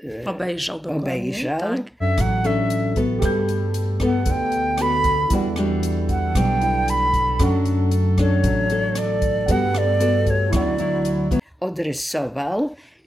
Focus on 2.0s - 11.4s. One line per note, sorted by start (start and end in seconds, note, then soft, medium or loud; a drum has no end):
2.00 2.14 F#2 loud
2.00 2.16 F#3 medium
2.00 2.18 C#4 medium
2.00 2.19 D4 medium
2.00 2.19 A4 medium
2.00 3.19 A4 soft
2.00 3.20 C#5 soft
2.00 2.22 E5 medium
2.00 3.20 F#5 soft
2.18 3.19 A1 medium
2.18 3.21 F#3 soft
2.18 2.48 F#5 medium
2.18 kick medium
2.18 cross-stick medium
2.18 closed hi-hat soft
2.44 2.93 C#4 medium
2.44 2.93 D4 medium
2.44 2.93 A4 medium
2.44 2.98 E5 medium
2.44 closed hi-hat soft
2.70 closed hi-hat soft
2.96 3.97 B3 medium
2.96 3.97 F#4 medium
2.96 3.97 A4 medium
2.96 kick medium
2.96 closed hi-hat soft
3.19 4.23 G2 loud
3.19 5.29 B2 medium
3.19 5.29 A3 medium
3.19 5.26 G4 medium
3.19 5.27 A4 medium
3.19 10.49 A4 medium
3.19 kick soft
3.19 cross-stick medium
3.19 closed hi-hat soft
3.23 4.25 G3 medium
3.23 5.28 B4 soft
3.23 5.29 G6 medium
3.49 closed hi-hat soft
3.74 closed hi-hat soft
4.00 4.76 B3 medium
4.00 4.76 A4 medium
4.00 kick soft
4.00 cross-stick soft
4.00 closed hi-hat soft
4.05 4.33 F#5 medium
4.26 5.27 D2 medium
4.26 5.29 D3 medium
4.26 kick medium
4.26 closed hi-hat soft
4.31 4.83 G5 medium
4.52 closed hi-hat soft
4.78 5.15 B3 medium
4.78 5.15 F#4 medium
4.78 5.15 A4 medium
4.78 cross-stick medium
4.78 closed hi-hat soft
4.82 5.33 B5 loud
5.04 kick medium
5.04 closed hi-hat soft
5.29 6.32 E2 loud
5.29 9.44 D3 medium
5.29 6.34 E3 medium
5.29 7.38 G3 medium
5.29 5.48 G3 medium
5.29 6.58 E4 soft
5.29 6.60 D5 soft
5.29 kick medium
5.29 closed hi-hat soft
5.33 5.48 D4 medium
5.33 5.48 F#4 medium
5.33 6.61 F#5 medium
5.56 6.32 G3 medium
5.56 6.33 D4 medium
5.56 6.33 F#4 medium
5.56 cross-stick medium
5.56 closed hi-hat soft
5.83 closed hi-hat soft
6.09 6.38 F#5 medium
6.09 kick soft
6.09 closed hi-hat soft
6.35 7.36 B1 medium
6.35 7.38 B2 soft
6.35 7.06 G3 medium
6.35 7.06 D4 medium
6.35 6.91 G5 medium
6.35 kick medium
6.35 cross-stick medium
6.35 closed hi-hat soft
6.61 7.40 E4 soft
6.61 7.41 D5 soft
6.61 7.41 G5 soft
6.61 closed hi-hat soft
6.88 7.41 B5 medium
6.88 closed hi-hat soft
7.14 kick medium
7.14 closed hi-hat soft
7.39 8.40 F#2 loud
7.39 8.42 F#3 medium
7.39 9.47 A3 medium
7.39 7.92 C#4 medium
7.39 7.92 D4 medium
7.39 9.44 A4 soft
7.39 7.92 A4 medium
7.39 9.45 C#6 soft
7.39 kick medium
7.39 cross-stick medium
7.39 closed hi-hat soft
7.43 9.45 F#5 medium
7.65 closed hi-hat soft
7.91 closed hi-hat soft
8.18 8.67 C#4 medium
8.18 8.67 D4 medium
8.18 8.67 A4 medium
8.18 8.99 C#5 medium
8.18 kick soft
8.18 cross-stick soft
8.18 closed hi-hat soft
8.44 9.44 A1 medium
8.44 9.46 F#3 soft
8.44 kick medium
8.44 closed hi-hat soft
8.70 9.45 D4 medium
8.70 9.45 A4 medium
8.70 closed hi-hat soft
8.95 9.53 D5 medium
8.95 cross-stick medium
8.95 closed hi-hat soft
9.22 kick medium
9.22 closed hi-hat soft
9.46 10.49 G2 loud
9.46 10.52 B2 medium
9.46 10.50 G3 medium
9.46 10.52 A3 medium
9.46 9.82 B3 medium
9.46 9.83 F#4 medium
9.46 10.51 A4 soft
9.46 9.83 A4 medium
9.46 10.52 B4 soft
9.46 10.50 F#5 soft
9.46 kick soft
9.46 closed hi-hat soft
9.51 10.53 G4 soft
9.51 9.79 F#5 loud
9.74 10.32 D5 medium
9.74 cross-stick medium
9.74 closed hi-hat soft
10.00 10.51 B3 medium
10.00 10.51 F#4 medium
10.00 10.51 A4 medium
10.00 closed hi-hat soft
10.26 10.54 C#5 medium
10.26 kick soft
10.26 closed hi-hat soft
10.50 11.40 D2 medium
10.50 11.40 D3 soft
10.50 11.40 F#3 medium
10.50 10.75 F#3 soft
10.50 10.75 C#4 medium
10.50 11.40 E4 soft
10.50 11.40 E4 medium
10.50 11.40 C#6 soft
10.50 kick medium
10.50 cross-stick medium
10.50 closed hi-hat soft
10.54 11.40 D4 soft
10.54 10.75 E4 medium
10.54 11.28 D5 medium
10.54 11.40 F#5 medium
10.78 11.27 F#3 medium
10.78 11.28 E4 medium
10.78 closed hi-hat soft
11.05 closed hi-hat soft
11.31 11.40 F#3 medium
11.31 11.40 B3 medium
11.31 11.40 E4 medium
11.31 kick medium
11.31 closed hi-hat soft